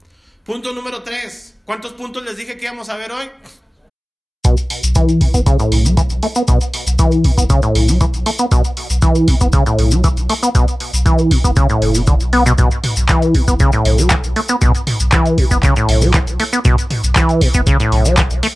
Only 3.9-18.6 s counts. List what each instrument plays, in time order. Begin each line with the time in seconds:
4.44 sub bass B1, acid bass B2, kick, closed hi-hat, maracas
4.57 closed hi-hat, maracas
4.70 open hi-hat
4.83 sub bass B1, closed hi-hat, maracas
4.95 acid bass E3, kick, closed hi-hat, maracas
5.09 closed hi-hat, maracas
5.21 acid bass B2, kick, open hi-hat
5.34 sub bass F#1, acid bass B3, kick, closed hi-hat, maracas
5.46 acid bass C#3, kick, closed hi-hat, maracas
5.59 acid bass A2, closed hi-hat, maracas
5.72 sub bass B1, open hi-hat
5.85 acid bass F#3, closed hi-hat, maracas
5.97 acid bass E3, kick, closed hi-hat, maracas
6.10 sub bass B1, closed hi-hat, maracas
6.23 acid bass A3, open hi-hat
6.35 acid bass B3, closed hi-hat, maracas
6.48 sub bass B1, acid bass B2, kick, closed hi-hat, maracas
6.61 closed hi-hat, maracas
6.74 open hi-hat
6.87 sub bass B1, closed hi-hat, maracas
6.99 acid bass E3, kick, closed hi-hat, maracas
7.11 closed hi-hat, maracas
7.24 acid bass B2, kick, open hi-hat
7.37 sub bass F#1, acid bass B3, kick, closed hi-hat, maracas
7.50 acid bass C#3, kick, closed hi-hat, maracas
7.62 acid bass A2, closed hi-hat, maracas
7.75 sub bass B1, open hi-hat
7.88 acid bass F#3, open hi-hat, maracas
8.01 acid bass E3, kick, closed hi-hat, maracas
8.14 sub bass B1, closed hi-hat, maracas
8.26 acid bass A3, open hi-hat
8.39 acid bass B3, closed hi-hat, maracas
8.51 sub bass B1, acid bass B2, kick, closed hi-hat, maracas
8.64 closed hi-hat, maracas
8.77 open hi-hat
8.90 sub bass B1, closed hi-hat, maracas
9.02 acid bass E3, kick, closed hi-hat, maracas
9.15 closed hi-hat, maracas
9.28 acid bass B2, kick, open hi-hat
9.41 sub bass F#1, acid bass B3, kick, closed hi-hat, maracas
9.52 acid bass C#3, kick, closed hi-hat, maracas
9.66 acid bass A2, closed hi-hat, maracas
9.79 sub bass B1, open hi-hat
9.91 acid bass F#3, closed hi-hat, maracas
10.04 acid bass E3, kick, closed hi-hat, maracas
10.17 sub bass B1, closed hi-hat, maracas
10.29 acid bass A3, open hi-hat
10.43 acid bass B3, closed hi-hat, maracas
10.55 sub bass B1, acid bass B2, kick, closed hi-hat, maracas
10.68 closed hi-hat, maracas
10.80 open hi-hat
10.93 sub bass B1, closed hi-hat, maracas
11.06 acid bass E3, kick, closed hi-hat, maracas
11.19 closed hi-hat, maracas
11.31 acid bass B2, kick, open hi-hat
11.44 sub bass F#1, acid bass B3, kick, closed hi-hat, maracas
11.56 acid bass C#3, kick, closed hi-hat, maracas
11.69 acid bass A2, closed hi-hat, maracas
11.82 sub bass F#1, open hi-hat
11.95 acid bass B2, open hi-hat, maracas
12.07 acid bass D3, kick, closed hi-hat, maracas
12.20 sub bass B1, closed hi-hat, maracas
12.33 acid bass B3, open hi-hat
12.46 acid bass B2, closed hi-hat, maracas
12.58 sub bass B1, acid bass B2, kick, closed hi-hat, mid tom, maracas
12.71 closed hi-hat, maracas
12.84 mid tom, open hi-hat
12.96 sub bass B1, maracas
13.09 acid bass E3, kick, clap, closed hi-hat, maracas
13.22 closed hi-hat, maracas
13.35 acid bass B2, kick, open hi-hat
13.48 sub bass F#1, acid bass B3, kick, closed hi-hat, maracas
13.60 acid bass C#3, kick, closed hi-hat, maracas
13.72 acid bass A2, closed hi-hat, maracas
13.85 sub bass B1, open hi-hat
13.98 acid bass F#3, closed hi-hat, maracas
14.10 acid bass E3, kick, clap, closed hi-hat, maracas
14.24 sub bass B1, closed hi-hat, maracas
14.36 acid bass A3, open hi-hat
14.49 acid bass B3, closed hi-hat, maracas
14.62 sub bass B1, acid bass B2, kick, closed hi-hat, mid tom, maracas
14.75 closed hi-hat, maracas
14.87 mid tom, open hi-hat
15.00 sub bass B1, closed hi-hat, maracas
15.12 acid bass E3, kick, clap, closed hi-hat, maracas
15.26 closed hi-hat, maracas
15.38 acid bass B2, kick, open hi-hat
15.51 sub bass F#1, acid bass B3, kick, closed hi-hat, maracas
15.63 acid bass C#3, kick, clap, closed hi-hat, maracas
15.76 acid bass A2, closed hi-hat, maracas
15.89 sub bass B1, open hi-hat
16.02 acid bass F#3, mid tom, open hi-hat, maracas
16.14 acid bass E3, kick, clap, closed hi-hat, maracas
16.27 sub bass B1, closed hi-hat, maracas
16.40 acid bass A3, open hi-hat
16.53 acid bass B3, closed hi-hat, maracas
16.65 sub bass B1, acid bass B2, kick, closed hi-hat, mid tom, maracas
16.78 closed hi-hat, maracas
16.91 mid tom, open hi-hat
17.03 sub bass B1, closed hi-hat, maracas
17.16 acid bass E3, kick, clap, closed hi-hat, maracas
17.29 closed hi-hat, maracas
17.41 acid bass B2, kick, open hi-hat
17.54 sub bass F#1, acid bass B3, kick, maracas
17.67 acid bass C#3, kick, closed hi-hat, maracas
17.80 acid bass A2, closed hi-hat, maracas
17.92 sub bass B1, open hi-hat
18.05 acid bass F#3, closed hi-hat, maracas
18.17 acid bass E3, kick, clap, closed hi-hat, maracas
18.30 sub bass B1, closed hi-hat, maracas
18.43 acid bass A3, open hi-hat